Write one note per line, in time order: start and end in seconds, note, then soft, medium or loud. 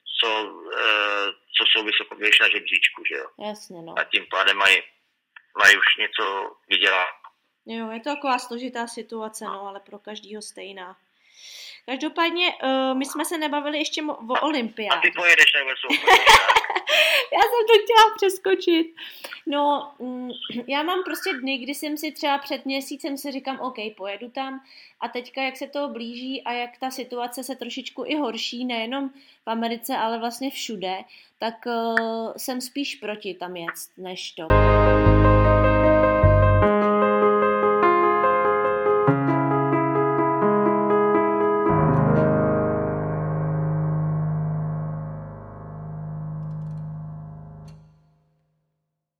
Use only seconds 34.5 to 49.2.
34.50 35.02 G#1 medium
34.50 36.58 C3 medium
34.50 36.58 D#3 medium
34.50 36.58 G#3 soft
34.50 36.58 G#3 medium
34.50 36.60 C4 medium
34.50 34.67 D#4 medium
34.50 36.58 D#4 medium
34.50 34.86 C5 soft
34.67 35.04 D#4 soft
34.86 35.23 C5 soft
35.06 36.19 G#1 medium
35.06 35.43 D#4 soft
35.24 35.62 C5 soft
35.44 35.82 D#4 medium
35.64 36.02 C5 soft
35.83 36.21 D#4 soft
36.03 36.41 C5 soft
36.23 36.60 G1 medium
36.23 36.61 D#4 soft
36.42 36.61 C5 soft
36.62 39.02 G#3 soft
36.82 37.21 G#4 soft
37.02 37.41 C5 soft
37.22 37.61 G#4 soft
37.42 38.22 C5 soft
37.63 38.02 G#4 soft
37.83 39.03 F4 soft
38.03 38.43 G#4 soft
38.23 38.63 C5 soft
38.45 38.84 G#4 soft
38.64 39.05 C5 soft
38.86 39.06 G#4 soft
39.07 41.88 C#3 soft
39.28 39.71 E4 soft
39.51 39.94 G#4 soft
39.72 40.17 E4 soft
39.95 40.88 G#4 soft
40.18 40.64 E4 soft
40.42 41.88 G#3 soft
40.66 41.13 E4 soft
40.90 41.39 G#4 soft
41.14 41.64 E4 soft
41.40 41.91 G#4 soft
41.66 46.38 G#1 soft
41.66 41.91 E4 soft
41.78 46.47 D#2 soft
41.88 46.57 C3 soft
41.98 46.62 G#3 soft
42.07 46.67 A#3 soft
42.16 46.72 D#4 soft